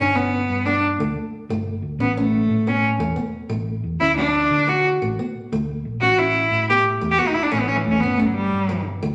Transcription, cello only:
0.00 0.16 C#4 medium
0.15 0.67 B3 medium
0.65 0.83 D4 medium
2.01 2.16 B3 medium
2.18 2.69 A3 medium
2.68 2.84 C#4 medium
4.00 4.16 E4 loud
4.16 4.70 D4 loud
4.69 4.85 F#4 medium
6.01 6.20 F#4 medium
6.18 6.68 E4 medium
6.69 6.79 G4 medium
7.11 7.20 G4 medium
7.18 7.29 F#4 medium
7.28 7.35 D#4 medium
7.34 7.44 E4 medium
7.43 7.53 D4 medium
7.51 7.61 C#4 medium
7.60 7.69 B3 medium
7.68 7.77 C#4 medium
7.76 7.86 E3 medium
7.84 7.93 A3 medium
7.91 8.02 C#4 medium
8.00 8.19 B3 medium
8.17 8.28 A3 medium
8.27 8.34 F#3 medium
8.35 8.82 G3 medium

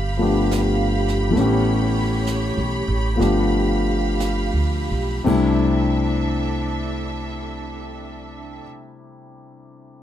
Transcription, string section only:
0.00 5.22 G4 medium
0.00 1.35 F5 medium
0.00 5.21 B5 medium
1.33 3.15 C#5 medium
3.19 5.23 F5 medium
5.29 8.63 D4 medium
5.29 8.61 A4 soft
5.29 8.64 E5 medium

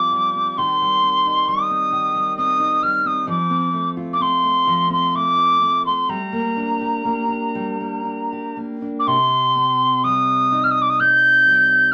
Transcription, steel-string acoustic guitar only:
0.00 0.57 F3 soft
0.00 0.11 G3 soft
0.00 0.35 C4 soft
0.00 0.66 F4 soft
0.12 0.81 G3 soft
0.35 1.02 C4 soft
0.58 1.91 D#3 medium
0.81 1.46 G3 soft
1.03 1.70 C4 soft
1.26 2.58 D#4 soft
1.47 2.13 G3 soft
1.70 2.37 C4 soft
1.92 3.27 D#3 medium
2.14 2.81 G3 soft
2.38 3.04 C4 soft
2.60 3.36 D#4 soft
2.82 3.36 G3 soft
3.05 3.50 C4 soft
3.27 4.66 F3 medium
3.50 4.19 C4 soft
3.73 4.42 A3 soft
3.97 5.37 F4 medium
4.20 4.89 C4 medium
4.43 5.13 A3 soft
4.67 6.08 F3 medium
4.90 5.61 C4 soft
5.15 5.85 A3 medium
5.38 6.18 F4 medium
5.62 6.18 C4 soft
5.86 6.19 A3 soft
6.09 7.55 G3 medium
6.33 7.04 A#3 soft
6.56 7.27 D4 soft
6.81 8.32 G4 soft
7.05 7.79 A#3 soft
7.28 8.04 D4 soft
7.55 10.04 G3 soft
7.80 8.56 A#3 soft
8.05 8.81 D4 soft
8.32 10.52 G4 soft
8.57 9.16 A#3 soft
8.82 9.16 D4 soft
9.07 11.93 C3 medium
9.56 11.00 C4 soft
10.04 11.45 G3 soft
10.52 11.94 D#4 soft
11.00 11.94 C4 soft
11.46 11.94 G3 soft

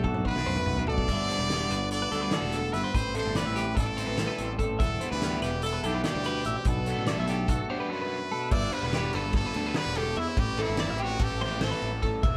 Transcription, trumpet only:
0.27 0.84 B4 loud
0.90 1.88 D5 loud
1.92 2.36 D5 loud
2.34 2.75 A4 loud
2.73 2.97 B4 loud
2.95 3.16 C5 loud
3.17 3.38 C5 medium
3.37 3.78 B4 loud
3.78 4.57 A4 loud
4.80 5.09 A4 loud
5.11 5.40 B4 medium
5.42 5.62 G4 medium
5.64 5.87 A4 loud
5.86 6.03 G4 medium
6.04 6.69 G4 loud
6.68 7.68 A4 medium
7.68 7.91 G4 medium
7.90 8.53 B4 medium
8.52 8.74 D5 loud
8.73 9.15 B4 loud
9.14 9.35 A4 loud
9.35 9.79 A4 loud
9.78 9.98 B4 loud
9.97 10.21 G4 medium
10.19 10.40 E4 medium
10.39 10.63 G4 medium
10.62 11.04 E4 loud
11.03 11.25 F#4 medium
11.23 11.42 G4 loud
11.44 11.62 G4 medium
11.64 12.06 A4 loud

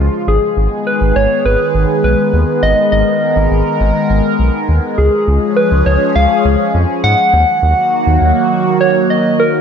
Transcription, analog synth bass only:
0.28 0.38 G#1 loud
0.57 0.68 G#1 loud
1.01 1.12 G#1 medium
1.16 1.27 G#1 loud
1.45 1.56 G#1 loud
1.74 1.85 G#1 loud
2.04 2.15 B1 medium
2.33 2.44 D#2 loud
2.63 2.74 G#1 loud
2.92 3.03 G#1 medium
3.36 3.47 G#1 medium
3.51 3.62 G#1 loud
3.80 3.91 G#1 loud
4.10 4.21 G#1 loud
4.39 4.50 B1 medium
4.69 4.80 D#2 medium
4.98 5.09 C#2 loud
5.28 5.38 C#2 loud
5.71 5.82 C#2 medium
5.86 5.97 C#2 loud
6.16 6.27 C#2 loud
6.45 6.56 C#2 loud
6.74 6.85 F2 medium
7.04 7.15 G#2 medium
7.33 7.44 D#2 loud
7.63 7.74 D#2 loud
8.07 8.18 D#2 loud
8.21 8.32 D#2 loud

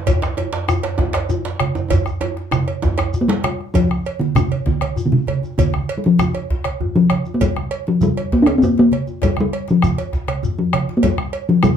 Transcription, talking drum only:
3.21 3.30 A#3 medium
3.28 3.75 G3 loud
3.74 4.21 F3 medium
4.19 4.35 D3 medium
4.36 4.64 C3 medium
4.66 5.06 D3 medium
5.06 5.14 D3 medium
5.12 5.59 C3 medium
5.58 5.99 D3 medium
5.97 6.08 G3 medium
6.06 6.39 F3 medium
6.96 7.32 F3 medium
7.34 7.43 A#3 medium
7.41 7.71 G3 medium
7.88 8.04 F3 medium
8.03 8.35 G3 medium
8.33 8.44 A#3 medium
8.42 8.49 D4 medium
8.47 8.58 C4 medium
8.58 8.65 C4 medium
8.64 8.78 A#3 medium
8.79 9.26 A#3 medium
9.24 9.38 G3 medium
9.40 9.72 G3 medium
9.71 10.30 F3 medium
10.59 10.99 F3 medium
10.97 11.05 A#3 medium
11.04 11.48 G3 medium
11.49 11.65 F3 medium
11.63 11.76 G3 medium

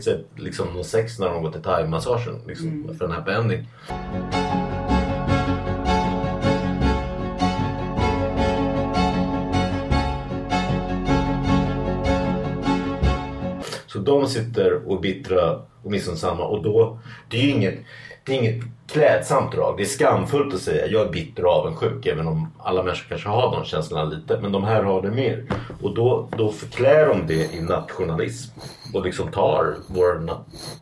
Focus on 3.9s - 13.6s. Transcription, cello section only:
4.11 4.19 F#2 medium
4.31 4.39 F#2 medium
4.50 4.58 F#2 medium
4.70 4.78 F#2 medium
4.89 4.97 F#2 loud
5.09 5.16 F#2 medium
5.29 5.36 F#2 medium
5.47 5.55 F#2 medium
5.66 5.74 F#2 medium
5.85 5.93 F#2 loud
6.05 6.12 F#2 medium
6.23 6.31 F#2 medium
6.42 6.50 F#2 medium
6.62 6.70 F#2 medium
6.81 6.89 F#2 medium
7.21 7.29 F#2 medium
7.41 7.49 F#2 loud
7.60 7.68 F#2 medium
7.80 7.88 F#2 medium
7.99 8.06 F#2 loud
8.19 8.26 F#2 medium
8.38 8.45 F#2 medium
8.57 8.65 F#2 medium
8.76 8.84 F#2 medium
8.96 9.04 F#2 medium
9.15 9.23 F#2 medium
9.34 9.42 F#2 medium
9.54 9.61 F#2 loud
9.72 9.80 F#2 medium
9.92 10.00 F#2 medium
10.31 10.39 F#2 medium
10.50 10.58 F#2 medium
10.69 10.77 F#2 medium
10.89 10.97 F#2 medium
11.08 11.16 F#2 medium
11.27 11.35 F#2 medium
11.47 11.54 F#2 medium
11.66 11.74 F#2 medium
11.86 11.94 F#2 medium
12.06 12.14 F#2 medium
12.25 12.33 F#2 medium
12.45 12.53 F#2 medium
12.65 12.72 F#2 medium
12.85 12.92 F#2 medium
13.04 13.11 F#2 medium
13.43 13.51 F#2 medium

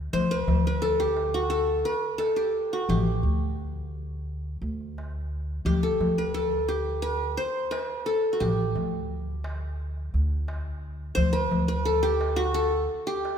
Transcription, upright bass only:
0.13 0.46 D2 medium
0.47 1.82 D2 medium
2.89 3.21 A1 medium
3.23 4.58 D2 medium
4.62 5.62 D2 medium
5.65 5.98 D2 medium
6.00 7.35 D2 medium
8.41 8.74 A1 medium
8.76 10.10 D2 medium
10.14 11.14 D2 medium
11.17 11.49 D2 medium
11.51 12.86 D2 medium

